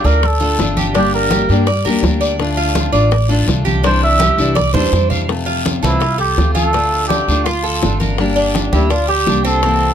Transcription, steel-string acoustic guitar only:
0.04 A3 D4 F4
0.23 muted steel-string acoustic guitar stroke
0.40 A3 D4 F4
0.58 D3 A3 D4 F4
0.95 D3 G3 A#3 D4 G4
1.31 G3 A#3 D4 G4
1.50 G3 A#3 D4 G4
1.69 muted steel-string acoustic guitar stroke
1.86 G3 A#3 D4 G4
2.03 G3 A#3 D4 G4
2.39 D3 A3 D4 F4
2.75 D3 A3 D4 F4
2.92 A3 D4 F4
3.11 muted steel-string acoustic guitar stroke
3.29 A3 D4 F4
3.47 D3 A3 D4 F4
3.84 C3 E3 G3 D4 E4
4.20 E3 G3 D4 E4
4.39 E3 G3 D4 E4
4.58 muted steel-string acoustic guitar stroke
4.74 E3 G3 D4 E4
4.92 E3 G3 D4 E4
5.28 C3 A3 C4 F4
5.82 E3 A3 C4 F4
6.02 muted steel-string acoustic guitar stroke
6.38 A3 C4 F4
6.74 D3 A3 D4 F4
7.29 A3 D4 F4
7.47 muted steel-string acoustic guitar stroke
7.82 D3 A3 D4 F4
8.19 D3 G3 A#3 D4 G4
8.73 G3 A#3 D4 G4
8.91 muted steel-string acoustic guitar stroke
9.27 G3 A#3 D4 G4
9.63 C3 E3 A#3 C4 E4

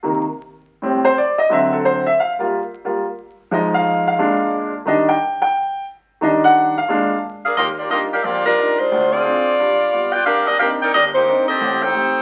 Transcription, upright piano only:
0.03 C3 D#3 A#3
0.82 A2 G3 C4
1.05 C5
1.18 D5
1.38 D#5
1.50 D3 F#3 C4 E5
1.73 A4
1.85 C5
2.06 E5
2.20 F5
2.39 G3 A#3 F4
2.85 G3 A#3 F4
3.51 F3 G#3 D#4 D#5
3.74 F5
4.08 F5
4.18 A#2 G#3 D4
4.85 D#3 G3 D4 D#5
5.09 G5
5.42 G5
6.21 D#3 G3 D4 D#5
6.44 F#5
6.78 F5
6.88 A#2 G#3 D4
7.57 D#2
7.89 G3 D4 D#4 F4
8.24 A#1
8.57 G3 D4 D#4 F4
8.92 D2
9.25 C4 D4 F4
9.60 G2
9.92 G3 B3 F4
10.27 C2
10.60 A#3 C4 D4 D#4
10.95 G1
11.28 A#3 C4 D4 D#4
11.61 A1 A2
11.94 A3 C4 G4

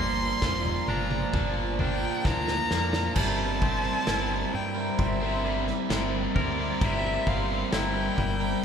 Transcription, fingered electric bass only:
Already playing: G1
0.42 F1
0.88 G1
1.34 G1
2.25 D2
2.71 F2
3.16 G1
4.08 G1
4.54 G2
4.99 G1
5.90 G1
6.36 D2
6.81 G1
7.27 G1
7.73 G1
8.18 G1

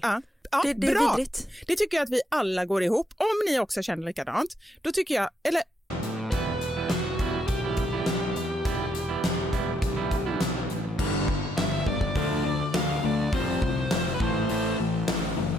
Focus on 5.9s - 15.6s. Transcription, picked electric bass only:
6.02 A2
6.33 E1
6.91 E1
7.20 E1
7.49 B1
8.08 B1
8.36 E2
8.65 E1
9.25 E1
9.53 E1
9.82 B1
10.41 B1
10.71 A1
10.99 G1
11.58 G1
11.87 G1
12.16 D2
12.75 D2
13.04 D2
13.33 F1
13.62 C2
13.92 F1
14.20 A1
14.51 A1
14.80 A1
15.09 A1
15.38 F#1

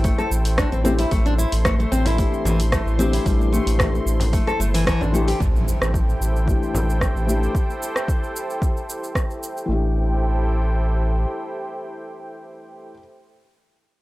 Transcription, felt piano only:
Already playing: E3 A3 D4 G4
0.84 E3 A3 D4 G4
2.16 E3 A3 D4
2.21 G4
2.98 E3 A3 D4 G4
3.25 E3 A3 D4 G4
3.52 E3 A3 D4 G4
3.78 E3 A3 D4
3.82 G4
5.12 E3 A3 D4 G4
6.46 E3 A3 D4 G4
7.27 E3 A3 D4 G4
9.66 E3 A3
9.70 D4 G4

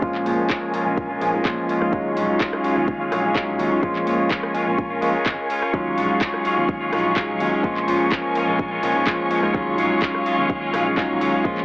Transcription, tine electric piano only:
0.01 F3 G#3 A#3 C#4 F4
1.45 F3 G#3 A#3 C#4 F4
1.92 F#3 G#3 C#4 D#4 F4
3.35 F#3 G#3 C#4 D#4 F4
3.83 F3 G#3 A#3 C#4 F4
5.02 F3 G#3 A#3 C#4 F4
5.73 F#3 G#3 C#4 D#4 F4
7.16 F#3 G#3 C#4 D#4 F4
7.63 F3 G#3 A#3 C#4 F4
9.07 F3 G#3 A#3 C#4 F4
9.54 F#3 G#3 C#4 D#4 F4
10.97 F#3 G#3 C#4 D#4 F4
11.44 F3 G#3 A#3 C#4 F4

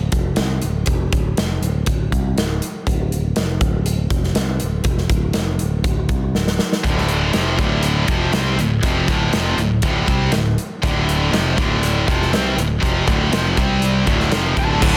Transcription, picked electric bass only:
0.12 F1
0.38 C2
0.62 D1
0.87 F1
1.12 D1
1.38 F1
1.62 D1
1.87 D1
2.12 C2
2.36 D1
2.87 D1
3.61 D1
4.10 F1
4.36 C2
4.62 D1
4.84 F1
5.10 D1
5.36 F1
5.60 D1
5.84 D1
6.09 C2
6.35 D1
6.85 D1
7.34 F1
7.58 D1
8.33 C2
8.58 D1
8.83 F1
9.08 D1
9.33 F1
9.57 D1
9.83 D1
10.08 C2
10.33 D1
10.83 D1
11.33 F1
11.58 D1
12.08 F1
12.32 C2
12.57 D1
12.82 F1
13.08 D1
13.32 F1
13.57 C2
14.08 D1
14.31 F1
14.57 D1
14.82 D1

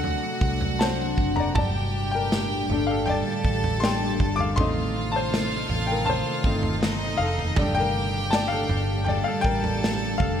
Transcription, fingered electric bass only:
Already playing: D2
0.41 C2
1.18 F#1
1.55 G1
2.69 G1
3.44 A1
4.20 G1
4.58 A1
5.69 A1
6.44 G1
7.19 F1
7.57 G1
8.69 G1
9.44 A1
10.20 F1

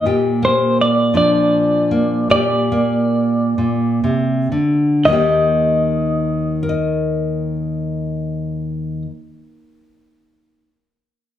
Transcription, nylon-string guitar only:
Already playing: A#3
0.06 A#2 G4
0.42 A#3
1.14 F3 D4
1.91 A#3
2.30 A#2 G4
2.72 A#3
3.58 A#2
4.04 C3
4.52 D3
5.04 D#2 D#3 A#3
5.10 D#4 G4
6.63 A#4
6.69 D#5

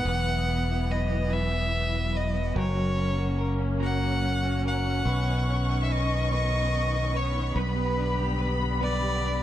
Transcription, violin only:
Already playing: F#5
0.91 D#5
1.33 E5
2.17 D#5
2.58 C#5
3.84 F#5
4.67 F#5
5.83 E5
5.92 D#5
6.33 D#5
7.16 C#5
7.59 B4
8.83 D5

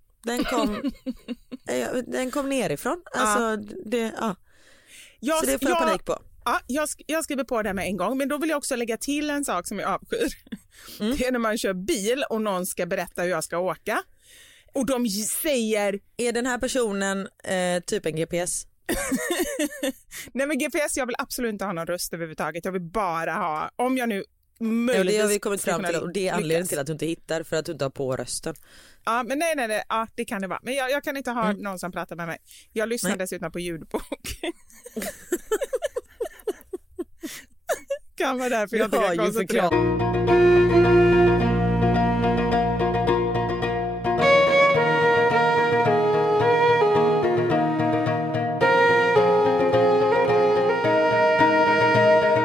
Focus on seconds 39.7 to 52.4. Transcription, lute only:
39.71 A#3 F4
39.99 A#3 F4
40.13 A#3 F4
40.27 A#3 F4
40.56 A#3 F4
40.69 A#3 F4
40.84 A#3 F4
41.12 A#3 F4
41.26 A#3 F4
41.40 A#3 F4
41.82 A#3 F4
41.94 A#3 F4
42.22 A#3 F4
42.37 A#3 F4
42.52 A#3 F4
42.79 A#3 F4
42.94 A#3 F4
43.07 A#3 F4
43.35 A#3 F4
43.49 A#3 F4
43.62 A#3 F4
44.04 A#3 F4
44.18 D#3 A#3
44.47 D#3 A#3
44.74 D#3 A#3
45.01 D#3 A#3
45.16 D#3 A#3
45.30 D#3 A#3
45.57 D#3 A#3
45.71 D#3 A#3
45.85 D#3 A#3
46.13 D#3 A#3
46.40 D#3 A#3
46.68 D#3 A#3
46.95 D#3 A#3
47.23 D#3 A#3
47.37 D#3 A#3
47.50 D#3 A#3
47.79 D#3 A#3
47.92 D#3 A#3
48.06 D#3 A#3
48.34 D#3 A#3
48.61 F3 C4
48.88 F3 C4
49.16 F3 C4
49.45 F3 C4
49.59 F3 C4
49.73 F3 C4
50.00 F3 C4
50.14 F3 C4
50.28 F3 C4
50.55 F3 C4
50.84 G#3 D#4
51.11 G#3 D#4
51.39 G#3 D#4
51.66 G#3 D#4
51.80 G#3 D#4
51.94 G#3 D#4
52.21 G#3 D#4
52.35 G#3 D#4

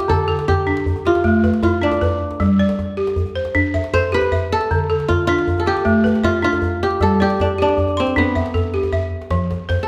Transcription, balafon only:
Already playing: E5
0.08 D3
0.28 A4
0.67 D4
1.05 G4
1.24 A3
1.44 B4
1.63 E4
1.82 D4
2.01 B4
2.40 G3
2.59 D5
2.97 G4
3.36 C5
3.55 D4
3.74 E5
3.94 A4
4.12 G4
4.32 E5
4.71 D3
4.90 A4
5.29 D4
5.66 G4
5.85 A3
6.04 B4
6.24 E5
6.42 D4
7.01 G3
7.20 D5
7.58 G4
7.97 C6
8.16 D4
8.35 E5
8.54 A4
8.74 G4
8.93 E5
9.31 F3
9.69 C5

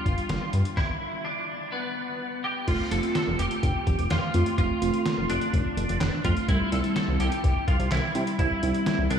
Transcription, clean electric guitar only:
Already playing: F4
0.77 E4
1.25 D4
1.72 B3
2.44 G4
2.68 F4
2.92 A4
3.15 A4
3.39 G4
4.11 F4
4.58 F4
5.30 D4
6.25 F4
6.49 E4
6.72 A4
6.96 A4
7.20 G4
7.68 F4
7.92 E4
8.39 E4
9.10 D4

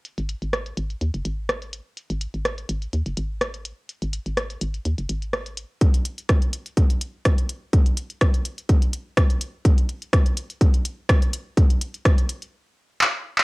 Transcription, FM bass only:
0.18 G#1
0.42 G#1
0.77 G#1
1.01 D#2
1.14 F#1
1.25 G#1
2.10 G#1
2.34 G#1
2.69 G#1
2.93 D#2
3.06 F#1
3.17 G#1
4.02 G#1
4.26 G#1
4.61 G#1
4.85 D#2
4.98 F#1
5.09 G#1

